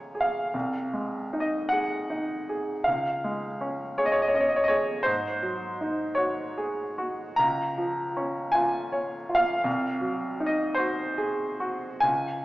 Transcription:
Already playing: C#2 G#3 C#4 G#4 C#5 G#5 A#5
0.15 G#4
0.21 F5
0.54 C2
0.93 G#3
1.33 D#4
1.40 D#5
1.69 G#4 F#5
2.10 D#4
2.49 G#4
2.84 C#2 F5
3.24 G#3
3.61 C#4
3.98 G#4 C#5
4.06 D#5
4.12 C#5
4.22 D#5
4.28 C#5
4.34 C#4 D#5
4.40 C#5
4.49 D#5
4.56 C#5
4.64 D#5
4.68 G#4 C#5
5.03 G#2 C5
5.42 F#3
5.81 D#4
6.15 F#4 C#5
6.58 G#4
6.98 F#4
7.36 C#2 A#5
7.78 F3
8.17 C#4
8.52 F4 G#5
8.92 C#5
9.29 F4
9.35 F5
9.64 C2
10.01 F#3
10.40 D#4
10.46 D#5
10.74 F#4 C5
11.18 G#4
11.60 F#4
12.00 C#2 G#5

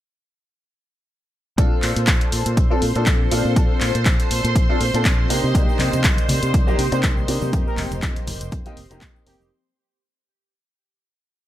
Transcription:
1.57 A#1 C4 D4 F4 A4 C5 C6, kick, closed hi-hat
1.82 A#2, clap, open hi-hat
1.96 A#2, closed hi-hat
2.07 A#1, kick, clap, closed hi-hat
2.21 closed hi-hat
2.32 A#2, open hi-hat
2.46 A#2, closed hi-hat
2.57 A#1, kick, closed hi-hat
2.70 C4 D4 F4 A4
2.82 A#2, open hi-hat
2.95 A#2 C4 D4 F4 A4, closed hi-hat
3.06 A#1, kick, clap, closed hi-hat
3.31 A#2 C4 D4 F4 A4, open hi-hat
3.45 A#2
3.56 A#1 C4 D4 F4 A4, kick, closed hi-hat
3.81 A#2, clap, open hi-hat
3.95 A#2, closed hi-hat
4.05 A#1, kick, clap, closed hi-hat
4.20 closed hi-hat
4.31 A#2, open hi-hat
4.44 A#2, closed hi-hat
4.55 A#1, kick, closed hi-hat
4.69 C4 D4 F4 A4
4.80 A#2, open hi-hat
4.94 A#2 C4 D4 F4 A4, closed hi-hat
5.05 A#1, kick, clap, closed hi-hat
5.29 C3 A#3 D4 D#4 G4, open hi-hat
5.44 C3
5.54 C2 A#3 D4 D#4 G4, kick, closed hi-hat, shaker
5.69 shaker
5.79 C3, clap, open hi-hat, high conga
5.93 C3, closed hi-hat, low conga, shaker
6.04 C2, kick, clap, closed hi-hat, shaker
6.17 closed hi-hat, high conga, shaker
6.29 C3, open hi-hat, low conga
6.43 C3, closed hi-hat, shaker
6.54 C2, kick, closed hi-hat, shaker
6.67 A#3 D4 D#4 G4, high conga, shaker
6.79 C3, open hi-hat
6.92 C3 A#3 D4 D#4 G4 C5, closed hi-hat, shaker
7.03 C2, kick, clap, closed hi-hat, high conga, shaker
7.17 shaker
7.28 C3 A#3 D4 D#4 G4, open hi-hat
7.41 C3, high conga, shaker
7.52 F2 A#3 C4 D#4 G4, kick, closed hi-hat, shaker
7.67 A#4, shaker
7.77 F1, clap, open hi-hat, high conga
7.91 F1, closed hi-hat, low conga, shaker
8.02 F2, kick, clap, closed hi-hat, shaker
8.16 closed hi-hat, high conga, shaker
8.27 F1, open hi-hat, low conga
8.41 F1, closed hi-hat, shaker
8.52 F2, kick, closed hi-hat, shaker
8.65 A#3 C4 D#4 G4, closed hi-hat, high conga, shaker
8.77 F1, open hi-hat
8.90 F1 A#3 C4 D#4 G4, closed hi-hat, shaker
9.01 F2, kick, clap, closed hi-hat, high conga, shaker
9.16 shaker
9.26 F1 A#3 C4 D#4 G4, open hi-hat
9.40 F1, high conga, shaker

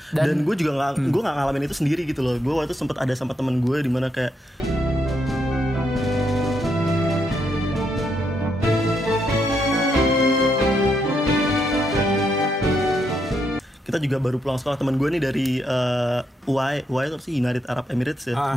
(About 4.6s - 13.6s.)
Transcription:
4.61 C2 E3 E4 G4 E5, concert bass drum, snare
4.85 E4 G4
5.04 C3 E3 G3 E4 G4 C5, snare
5.08 C4 C5
5.28 C2 E4 G4 G5, concert bass drum, snare
5.51 E4 G4 F#5
5.73 B2 E3 G3 B3 E4 G4 B4 E5
5.95 G1 D4 G4 D5, concert bass drum, snare
6.17 D4 G4
6.40 D3 G3 D4 G4
6.61 G1 E3 D4 E4 G4 D5 E5, concert bass drum, snare
6.66 E5
6.86 D4 G4, snare
7.08 D3 G3 D4 G4, snare
7.29 F#1 D3 D4 A4 D5, concert bass drum, snare
7.47 A4 B4
7.52 D4 A4
7.64 G4 A4
7.73 A2 D3 A3 D4 A4, snare
7.77 A4
7.97 F#1 D4 A4 B4, concert bass drum, snare
8.19 D4 A4
8.39 D3 A3 D4 A4
8.61 A1 A2 E3 E4 A4 E5, concert bass drum, snare, crash
8.84 A1 E4 A4
9.05 A1 E3 A3 E4 A4 A5
9.28 A1 C#4 E4 A4 C#5 E5 C#6, concert bass drum, snare
9.50 A1 E4 A4 G5, snare
9.71 E3 A3 F#5, snare
9.93 C2 C4 E4 G4 A4 C5 E5 C6, concert bass drum, snare
9.98 G4
10.17 C2 E4 G4
10.37 C2 E3 C4 E4 G4, snare
10.59 C2 G3 E4 G4 G5, concert bass drum, snare
10.81 C2 E4 G4
11.04 D3 E3 C4 D4 D5
11.26 G1 D4 B4 D5, concert bass drum, snare
11.31 B4
11.49 G1 D4 B4 F#5
11.72 G1 D3 B3 D4 B4 E5
11.93 G1 G3 D4 G4 B4 D5 G5, concert bass drum, snare
12.17 G1 D4 B4, snare
12.39 D3 B3, snare
12.62 F#1 F#3 D4 F#4 A4 F#5, concert bass drum, snare
12.85 F#1 D4 A4
13.06 F#1 D3 E3 A3 D4 E4 A4 E5
13.30 A#1 D3 A#3 D4 G#4 A#4 D5 F5, concert bass drum, snare
13.54 A#1 A#3 G#4

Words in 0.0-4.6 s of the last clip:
Dan- Dan, gue juga nggak, gue nggak ngalamin itu sendiri gitu loh. Gue waktu itu sempat ada sama teman gue di mana kayak